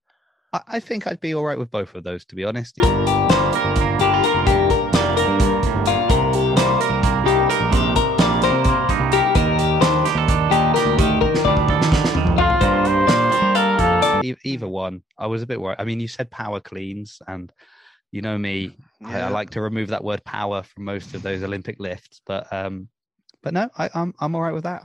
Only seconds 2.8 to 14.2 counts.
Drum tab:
HH |x-x-x-x-x-x-x-|x-x-x-x-x-x-x-|x-x-x-x-x-x-x-|x-x-x-x-x-x-x-|
SD |----o---------|----o---------|----o---------|----o-o-------|
T2 |--------------|--------------|--------------|--------------|
FT |--------------|--------------|--------------|--------------|
BD |o-------o-----|o-o-----o-o---|o-------o-----|o-o-----o-o---|

HH |x-x-x-x-x-x-x-|x-------------|x-x-x-x-x-x-x-|
SD |----o-o-----o-|---o---ooo----|----o---------|
T2 |--------------|----------o---|--------------|
FT |--------------|-----------ooo|--------------|
BD |o-------o-----|o-o-ooo-o-----|o---------o---|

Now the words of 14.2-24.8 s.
E- either one, I was a bit worried. I mean, you said power cleans, and you know me, I, I like to remove that word power from most of those Olympic lifts. But um, but no, I, I'm I'm all right with that.